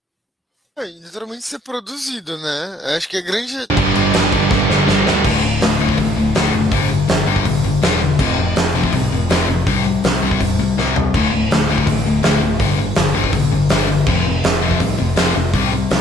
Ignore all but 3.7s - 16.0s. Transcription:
Already playing: overdriven electric guitar D5
3.77 picked electric bass G1, distorted electric guitar G2 D3 G3, kick, crash
3.95 picked electric bass G1, distorted electric guitar G2 D3 G3, crash
4.13 picked electric bass G1, distorted electric guitar G2 D3 G3, snare, crash
4.32 picked electric bass G1, distorted electric guitar G2 D3 G3, kick, crash
4.51 picked electric bass G1, distorted electric guitar G2 D3 G3, kick, snare
4.70 picked electric bass G1, distorted electric guitar G2 D3 G3, snare
4.87 picked electric bass G1, distorted electric guitar G2 D3 G3, snare
5.05 picked electric bass D2, distorted electric guitar G2 D3 G3, snare
5.24 picked electric bass D1, distorted electric guitar D2 A2 D3, kick, crash
5.43 picked electric bass D1, distorted electric guitar D2 A2
5.61 picked electric bass D1, distorted electric guitar D2 A2, snare, open hi-hat
5.79 distorted electric guitar D2 A2 D3
5.89 kick
5.97 picked electric bass A1, distorted electric guitar D2 A2, kick, open hi-hat
6.17 picked electric bass D1, distorted electric guitar D2 A2
6.35 picked electric bass D1, distorted electric guitar D2 A2 D3, snare, open hi-hat
6.53 picked electric bass F#1, distorted electric guitar D2 A2
6.71 picked electric bass G1, distorted electric guitar G2 D3 G3, kick, open hi-hat
6.90 distorted electric guitar G2 D3
7.08 picked electric bass G1, distorted electric guitar G2 D3, snare, open hi-hat
7.26 picked electric bass G1, distorted electric guitar G2 D3 G3
7.36 kick
7.45 picked electric bass B1, distorted electric guitar G2 D3, kick, open hi-hat
7.63 picked electric bass G1, distorted electric guitar G2 D3
7.82 picked electric bass E1, distorted electric guitar G2 D3 G3, snare, open hi-hat
8.01 distorted electric guitar G2 D3
8.19 picked electric bass F1, distorted electric guitar F2 C3 F3, kick, crash
8.38 picked electric bass F1, distorted electric guitar F2 C3
8.56 picked electric bass F1, distorted electric guitar F2 C3, snare, open hi-hat
8.74 distorted electric guitar F2 C3 F3
8.84 kick
8.93 picked electric bass C2, distorted electric guitar F2 C3, kick, open hi-hat
9.11 picked electric bass F1, distorted electric guitar F2 C3
9.30 picked electric bass F1, distorted electric guitar F2 C3 F3, snare, open hi-hat
9.48 picked electric bass F1, distorted electric guitar F2 C3
9.67 picked electric bass C2, distorted electric guitar C3 G3 C4, kick, open hi-hat
9.86 distorted electric guitar C3 G3
10.04 picked electric bass C2, distorted electric guitar C3 G3, snare, open hi-hat
10.22 picked electric bass C2, distorted electric guitar C3 G3 C4
10.31 kick
10.41 picked electric bass E1, distorted electric guitar C3 G3, kick, open hi-hat
10.59 picked electric bass C2, distorted electric guitar C3 G3
10.77 picked electric bass C2, distorted electric guitar C3 G3 C4, snare
10.96 distorted electric guitar C3 G3, floor tom
11.14 picked electric bass D1, distorted electric guitar D2 A2 D3, kick, crash
11.32 picked electric bass D1, distorted electric guitar D2 A2
11.51 picked electric bass D1, distorted electric guitar D2 A2, snare, open hi-hat
11.69 distorted electric guitar D2 A2 D3
11.78 kick
11.86 picked electric bass A1, distorted electric guitar D2 A2, kick, open hi-hat
12.05 picked electric bass D1, distorted electric guitar D2 A2
12.23 picked electric bass D1, distorted electric guitar D2 A2 D3, snare, open hi-hat
12.42 picked electric bass D1, distorted electric guitar D2 A2
12.59 picked electric bass G1, distorted electric guitar G2 D3 G3, kick, open hi-hat
12.79 distorted electric guitar G2 D3
12.95 picked electric bass G1, distorted electric guitar G2 D3, snare, open hi-hat
13.14 picked electric bass G1, distorted electric guitar G2 D3 G3
13.24 kick
13.33 picked electric bass B1, distorted electric guitar G2 D3, kick, open hi-hat
13.52 picked electric bass G1, distorted electric guitar G2 D3
13.69 picked electric bass G1, distorted electric guitar G2 D3 G3, snare, open hi-hat
13.88 distorted electric guitar G2 D3
14.06 picked electric bass F1, distorted electric guitar F2 C3 F3, kick, crash
14.26 picked electric bass F1, distorted electric guitar F2 C3
14.44 picked electric bass F1, distorted electric guitar F2 C3, snare, open hi-hat
14.62 distorted electric guitar F2 C3 F3
14.71 kick
14.80 picked electric bass C2, distorted electric guitar F2 C3, kick, open hi-hat
14.98 picked electric bass F1, distorted electric guitar F2 C3
15.16 picked electric bass F1, distorted electric guitar F2 C3 F3, snare, open hi-hat
15.36 picked electric bass F1, distorted electric guitar F2 C3
15.53 picked electric bass C2, distorted electric guitar C3 G3 C4, kick, open hi-hat
15.73 distorted electric guitar C3 G3
15.90 picked electric bass C2, distorted electric guitar C3 G3, snare, open hi-hat

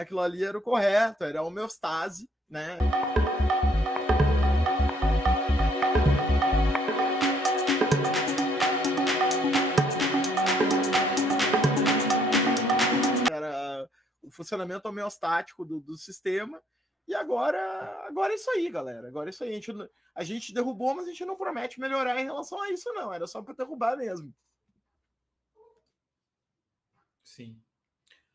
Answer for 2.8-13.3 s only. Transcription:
Already playing: string section C#4 F#4 B4 D#5
2.80 sub bass C#2
2.93 low woodblock
3.03 finger snap
3.16 sub bass C#2, cross-stick
3.27 low woodblock
3.39 sub bass C#2
3.50 low woodblock
3.63 sub bass C#2
3.73 sub bass G#1
3.86 low woodblock
3.96 finger snap
4.09 sub bass C#2, cross-stick, low woodblock
4.20 sub bass C#2, cross-stick, mid tom
4.43 low woodblock
4.56 sub bass D#2
4.66 low woodblock
4.79 sub bass C#2
4.89 finger snap
5.02 sub bass G#1, low woodblock
5.25 sub bass B1, low woodblock
5.49 sub bass C#2
5.59 sub bass G#1, low woodblock
5.82 finger snap, low woodblock
5.95 sub bass C#2, cross-stick
6.06 sub bass C#2, mid tom
6.19 low woodblock
6.29 sub bass C#2
6.42 low woodblock
6.52 sub bass G#1
6.75 finger snap, low woodblock
6.88 cross-stick
6.99 low woodblock
7.22 synth arpeggio sound C#4, clap, riser, low woodblock
7.45 closed hi-hat, cabasa, low woodblock
7.58 cabasa
7.68 synth arpeggio sound C#4, clap
7.81 synth arpeggio sound C#4, cross-stick, low woodblock
7.92 cross-stick, closed hi-hat, mid tom
8.04 cabasa, low woodblock
8.15 clap
8.28 synth arpeggio sound C#4, cabasa
8.38 synth arpeggio sound C#4, closed hi-hat, low woodblock
8.61 clap, low woodblock
8.84 synth arpeggio sound C#4, closed hi-hat
8.97 synth arpeggio sound C#4, closed hi-hat, low woodblock
9.08 clap
9.21 low woodblock
9.31 closed hi-hat, cabasa
9.44 synth arpeggio sound C#4
9.54 synth arpeggio sound C#4, clap, low woodblock
9.78 cross-stick, closed hi-hat, mid tom, low woodblock
9.90 cabasa
10.01 synth arpeggio sound C#4, clap
10.14 synth arpeggio sound C#4, low woodblock
10.24 closed hi-hat
10.37 cabasa, low woodblock
10.47 clap
10.60 synth arpeggio sound C#4, cross-stick
10.71 synth arpeggio sound C#4, closed hi-hat, low woodblock
10.84 closed hi-hat, cabasa
10.94 clap, low woodblock
11.17 synth arpeggio sound C#4, closed hi-hat, cabasa
11.30 synth arpeggio sound C#4, cabasa, low woodblock
11.40 clap
11.53 cross-stick, low woodblock
11.64 cross-stick, closed hi-hat, mid tom
11.77 synth arpeggio sound C#4, cabasa
11.87 synth arpeggio sound C#4, clap, low woodblock
12.00 cabasa
12.10 closed hi-hat, low woodblock
12.34 synth arpeggio sound C#4, clap
12.46 synth arpeggio sound C#4, low woodblock
12.57 closed hi-hat
12.70 closed hi-hat, low woodblock
12.80 clap
12.93 synth arpeggio sound C#4
13.03 synth arpeggio sound C#4, closed hi-hat, cabasa, low woodblock
13.16 cabasa

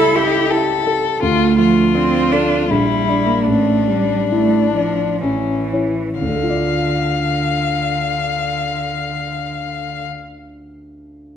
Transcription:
Already playing: grand piano C#2 G3 E4, violin E4, cello A4
0.16 cello E4, violin G4, grand piano A4
0.50 grand piano G4, violin A4
0.86 grand piano A4
1.22 grand piano D2, cello A3, violin F4
1.58 grand piano F3, violin F4
1.95 cello C4, grand piano D4
2.32 cello D4, grand piano A4
2.70 grand piano A#1, cello G3, violin E4
3.08 grand piano D4 D5
3.26 cello A#3
3.46 grand piano A1, cello A3, violin D4
3.88 grand piano G3, cello G3
4.31 cello A3, grand piano E4
4.75 cello F3, grand piano D5
5.21 grand piano A1, cello E3, violin C#4
5.73 grand piano E4 C#5
6.20 grand piano D2, cello D3, violin F5
6.29 grand piano D3
6.36 grand piano A3
6.43 grand piano F4
6.50 grand piano D5
6.57 grand piano F5

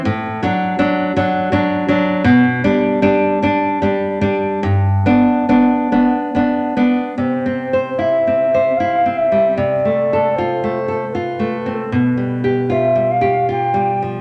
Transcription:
0.05 nylon-string guitar A2
0.43 nylon-string guitar F#3 D4
0.79 nylon-string guitar F#3 D4
1.16 nylon-string guitar F#3 D4
1.52 nylon-string guitar F#3 D4
1.88 nylon-string guitar F#3 D4
2.24 nylon-string guitar B2
2.64 nylon-string guitar G3 D4
3.02 nylon-string guitar G3 D4
3.42 nylon-string guitar G3 D4
3.82 nylon-string guitar G3 D4
4.21 nylon-string guitar G3 D4
4.63 nylon-string guitar G2
5.06 nylon-string guitar B3 D4
5.49 nylon-string guitar B3 D4
5.92 nylon-string guitar B3 D4
6.35 nylon-string guitar B3 D4
6.77 nylon-string guitar B3 D4
7.17 nylon-string guitar C3, recorder C5 D5
7.46 nylon-string guitar C4
7.73 nylon-string guitar C5
7.99 nylon-string guitar E4, recorder E5 F5
8.27 nylon-string guitar C4
8.54 nylon-string guitar C5
8.77 nylon-string guitar E4, recorder F5
9.06 nylon-string guitar C4
9.17 recorder E5
9.32 nylon-string guitar G3
9.57 nylon-string guitar C3, recorder D5
9.85 nylon-string guitar A3
10.13 nylon-string guitar A4
10.36 nylon-string guitar F4, recorder C5
10.64 nylon-string guitar A3
10.88 nylon-string guitar A4
11.13 nylon-string guitar F4, recorder B4
11.39 nylon-string guitar A3
11.66 nylon-string guitar C4
11.75 recorder A4
11.92 nylon-string guitar B2, recorder B4
12.17 nylon-string guitar G3
12.44 nylon-string guitar G4
12.70 nylon-string guitar F4, recorder E5
12.95 nylon-string guitar G3
13.11 recorder F5
13.21 nylon-string guitar G4
13.49 nylon-string guitar F4, recorder G5
13.74 nylon-string guitar G3
14.02 nylon-string guitar F3

